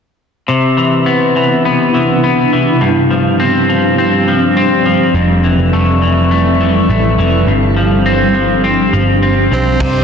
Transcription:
0.48 clean electric guitar C3, ambient pad C3 B3 D4 E4
0.77 clean electric guitar E3
1.06 clean electric guitar B3
1.36 clean electric guitar E3
1.65 clean electric guitar B3
1.94 clean electric guitar E3
2.24 clean electric guitar B3
2.53 clean electric guitar E3
2.81 clean electric guitar G2, ambient pad G3 C4 G4
3.11 clean electric guitar F3
3.40 clean electric guitar C4
3.69 clean electric guitar F3
3.98 clean electric guitar C4
4.28 clean electric guitar F3
4.57 clean electric guitar C4
4.86 clean electric guitar F3
5.14 picked electric bass F1, clean electric guitar F2, ambient pad E4 A4
5.44 clean electric guitar E3
5.58 picked electric bass F1
5.73 picked electric bass F1, clean electric guitar A3
6.02 clean electric guitar E3
6.31 clean electric guitar A3
6.61 clean electric guitar E3
6.89 picked electric bass A1, clean electric guitar A3
7.18 picked electric bass F1, clean electric guitar E3
7.47 picked electric bass G1, clean electric guitar G2, ambient pad D4 G4
7.76 clean electric guitar F3
8.06 clean electric guitar C4
8.35 clean electric guitar F3
8.64 clean electric guitar C4
8.93 picked electric bass G1, clean electric guitar F3
9.22 clean electric guitar C4
9.51 picked electric bass B1, clean electric guitar F3, tenor saxophone C4
9.80 picked electric bass C2, clean electric guitar C3, ambient pad C3 E4 B4 D5, kick, floor tom, crash

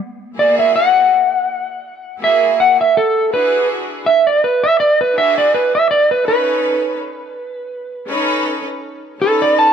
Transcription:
0.35 string section A#3 E4 F#4 G#4
0.39 electric slide guitar D5
0.59 electric slide guitar E5
0.76 electric slide guitar F#5
2.18 string section A#3 E4 F#4 G#4
2.24 electric slide guitar E5
2.60 electric slide guitar F#5
2.81 electric slide guitar E5
2.97 electric slide guitar A4
3.31 string section D4 E4 F#4 G#4, electric slide guitar B4
4.06 electric slide guitar E5
4.27 electric slide guitar D5
4.44 electric slide guitar B4
4.64 electric slide guitar E5
4.80 electric slide guitar D5
5.01 electric slide guitar B4
5.14 string section D4 E4 F#4 G#4
5.18 electric slide guitar E5
5.38 electric slide guitar D5
5.54 electric slide guitar B4
5.75 electric slide guitar E5
5.91 electric slide guitar D5
6.11 electric slide guitar B4
6.24 string section C#4 D#4 A4 B4, electric slide guitar B4
8.07 string section C#4 D#4 A4 B4
9.20 string section C#4 D#4 A4 B4, electric slide guitar A4
9.42 electric slide guitar D5
9.59 electric slide guitar A5

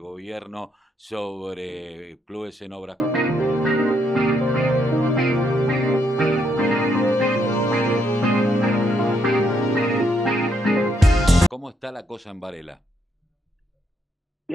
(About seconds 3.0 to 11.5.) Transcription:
Already playing: string section C3 A#3 D5, analog synth lead D#4
3.13 clean electric guitar C4 D4 D#4 A#4, analog synth lead F4
3.27 analog polysynth D#3 A#3 G4 C5 D5
3.39 analog synth lead G4, muted clean electric guitar stroke
3.64 clean electric guitar C4 D4 D#4 A#4
3.78 analog polysynth A#3 D4 D#4 G4 C5
3.90 analog synth lead G4
4.15 analog polysynth D#3 A#3 G4 D5, clean electric guitar C4 D4 D#4 A#4
4.41 analog synth lead C5
4.54 analog polysynth D#3 A#3 G4 C5 D5, clean electric guitar C4 D4 D#4 A#4
4.79 muted clean electric guitar stroke
4.92 analog polysynth A#3 D4 D#4 G4 C5, analog synth lead D#4
5.16 clean electric guitar C4 D4 D#4 A#4, analog synth lead F4
5.31 analog polysynth D#3 A#3 G4 C5 D5
5.42 analog synth lead G4, muted clean electric guitar stroke
5.67 clean electric guitar C4 D4 D#4 A#4
5.82 analog polysynth A#3 D4 D#4 G4 C5
5.94 analog synth lead G4
6.18 analog polysynth D#3 A#3 G4 D5, clean electric guitar C4 D4 D#4 A#4
6.45 analog synth lead A#4
6.57 analog polysynth G#3 C4 D4 F4 A#4, clean electric guitar C4 D4 D#4 C5
6.69 string section A#2 G#3 C5, clean electric guitar C4 D4 G#4 A#4
6.95 analog polysynth G#3 C4 D4 F4 A#4, analog synth lead C5
7.20 clean electric guitar C4 D4 G#4 C5
7.34 analog polysynth G#3 C4 D4 F4 A#4
7.45 analog synth lead A#4, muted clean electric guitar stroke
7.71 clean electric guitar C4 D4 G#4 A#4
7.85 analog polysynth G#3 C4 D4 F4 A#4
7.97 analog synth lead G#4
8.22 analog polysynth G#3 C4 D4 F4 C5, clean electric guitar C4 D4 G#4 C5, analog synth lead C5
8.61 analog polysynth G#3 C4 D4 F4 A#4, clean electric guitar C4 D4 G#4 A#4
8.74 string section A#4
8.87 muted clean electric guitar stroke
8.99 analog polysynth G#3 C4 D4 F4 A#4, analog synth lead F4
9.23 clean electric guitar C4 D4 G#4 A#4, analog synth lead G4
9.38 analog polysynth G#3 C4 D4 F4 A#4
9.49 muted clean electric guitar stroke
9.74 clean electric guitar C4 D4 G#4 A#4
9.88 analog polysynth G#3 C4 D4 F4 A#4
10.00 analog synth lead F4
10.25 clean electric guitar C4 D4 G#4 A#4
10.51 clean electric guitar C5
10.64 analog polysynth G#3 C4 D4 F4 G#4, clean electric guitar C4 D4 G#4 A#4
10.77 analog synth lead C5, clean electric guitar F5
10.90 muted clean electric guitar stroke
11.01 analog polysynth G#3 C4 D#4 F4 C5, clean electric guitar D#4 F4 G#4 C5, string section D#4 G#4 F5 C6, analog synth lead F5, kick, crash, impact, shaker
11.28 analog synth bass F1, open hi-hat, shaker
11.41 analog synth bass F2, analog polysynth G#3 C4 D#4 F4 C5, clean electric guitar D#4 F4 G#4 C5, shaker

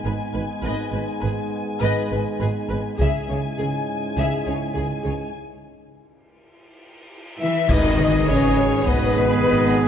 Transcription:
Already playing: trombone section G#2 G#3, french horn section B3 D#4, violin section G#5
0.04 double bass section G#1, cello section G#2, violin section G#4, viola section B4
0.34 double bass section G#1, cello section G#2, viola section B4, violin section B4
0.62 double bass section G#1, cello section G#2, viola section B4, violin section D#5
0.91 double bass section G#1, cello section G#2, viola section B4, violin section B4
1.21 double bass section G#1, cello section G#2, violin section G#4, viola section B4
1.80 double bass section G#1, cello section G#2, viola section B4, violin section D#5
2.10 double bass section G#1, cello section G#2, viola section B4, violin section B4
2.39 double bass section G#1, cello section G#2, violin section G#4, viola section B4
2.69 double bass section G#1, cello section G#2, viola section B4, violin section B4
2.98 double bass section C#2, trombone section G#2 G#3, cello section C#3, french horn section C#4 E4, viola section G#4, violin section E5 G#5, taiko
3.29 double bass section C#2, cello section C#3, viola section G#4, violin section C#5
3.57 double bass section C#2, cello section C#3, viola section G#4, violin section G#4
4.16 double bass section C#2, cello section C#3, viola section G#4, violin section E5
4.45 double bass section C#2, cello section C#3, viola section G#4, violin section C#5
4.75 double bass section C#2, cello section C#3, viola section G#4, violin section G#4
5.03 double bass section C#2, cello section C#3, viola section G#4, violin section C#5
5.34 cymbal swell
7.40 cello section E3, french horn section E4, flute E5, violin section E5
7.68 double bass section G#1, timpani G#2, trombone section D#3 G#3, cello section D#3, french horn section D#4, trumpet section G#4, viola section B4 D#5, violin section D#5, flute D#5, concert bass drum, taiko, crash, sub drop
7.98 viola section G#4 B4, taiko mid
8.27 double bass section G#1, cello section C#3, french horn section C#4, viola section B4 D#5, violin section C#5, flute C#5
8.57 viola section G#4 B4
8.85 double bass section G#1, cello section B2, french horn section B3, viola section B4 D#5, flute B4, violin section B4, taiko
9.17 viola section G#4 B4
9.46 double bass section G#1, viola section B4 D#5
9.76 viola section G#4 B4

